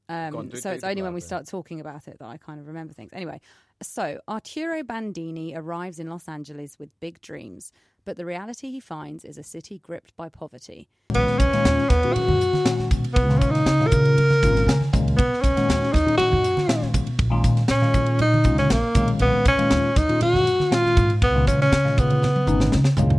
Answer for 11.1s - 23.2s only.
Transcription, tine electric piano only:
X:1
M:4/4
L:1/16
Q:1/4=119
K:Blyd
V:1 name="Tine electric piano" clef=bass
[A,,D,G,CF]2 z [A,,D,G,CE]2 z2 [A,,D,G,CF]3 z2 [A,,D,G,CF]3 z | z [A,,D,G,CE]2 z2 [A,,D,G,CE]3 z2 [A,,D,G,CE]2 g2 [A,,D,G,CEe]2 | z3 [A,,D,G,CF]2 z2 [A,,D,G,CD]3 z2 [A,,D,G,CE]3 z | z [A,,D,G,CE]2 z2 [A,,D,G,CE]3 z2 [A,,D,G,CE]2 z2 [A,,D,G,CE]2- |
[A,,D,G,CE]2 z [A,,D,G,CE]2 z2 [A,,D,G,CE]3 z2 [A,,D,G,CE]3 z | z [A,,D,G,CE]2 z2 [A,,D,G,CE]3 z2 [A,,D,G,CD]2 z2 [A,,D,G,CE]2 |]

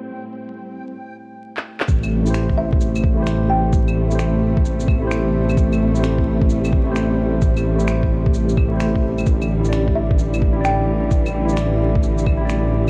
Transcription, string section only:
X:1
M:4/4
L:1/8
Q:"Swing 16ths" 1/4=130
K:Am
V:1 name="String section" clef=bass
[A,,G,C]4 z4 | [C,G,A,]8- | [C,G,A,]8- | [C,G,A,]8- |
[C,G,A,]8 | [D,E,]8- | [D,E,]8 |]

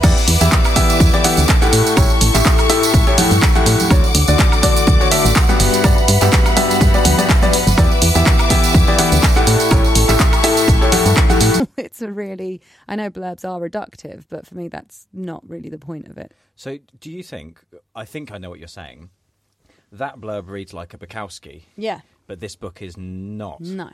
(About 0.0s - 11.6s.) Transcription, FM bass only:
X:1
M:4/4
L:1/16
Q:"Swing 16ths" 1/4=124
K:Amix
V:1 name="FM bass" clef=bass
E,, z E,, E,, z4 E,, z2 D,, z2 A,, z | A,,, z A,,, A,,, z4 A,,, z2 G,, z2 A,, z | D,, z D,, D,, z4 D,, z2 A,,, z2 G,,, z | G,, z G,, G,, z4 G,, z D,, z4 G,,, |
E,, z E,, E,, z4 E,, z2 D,, z2 A,, z | A,,, z A,,, A,,, z4 A,,, z2 G,, z2 A,, z |]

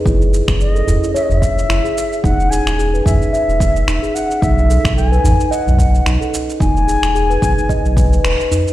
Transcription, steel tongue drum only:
X:1
M:4/4
L:1/16
Q:"Swing 16ths" 1/4=110
K:E
V:1 name="Steel tongue drum"
E2 G2 G A E E c4 E G3 | D2 G2 G B D D e4 D G3 | D2 A2 A B D D d4 D A3 | D2 G2 G B D D d z B B B B D z |]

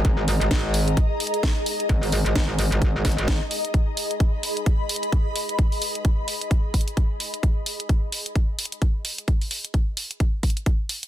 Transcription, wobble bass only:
X:1
M:4/4
L:1/16
Q:"Swing 16ths" 1/4=130
K:G#m
V:1 name="Wobble bass" clef=bass
G,,,3 G,,, G,,,4 z8 | G,,,3 G,,, G,,,3 G,,,3 G,,, G,,,2 z3 | z16 | z16 |
z16 | z16 |]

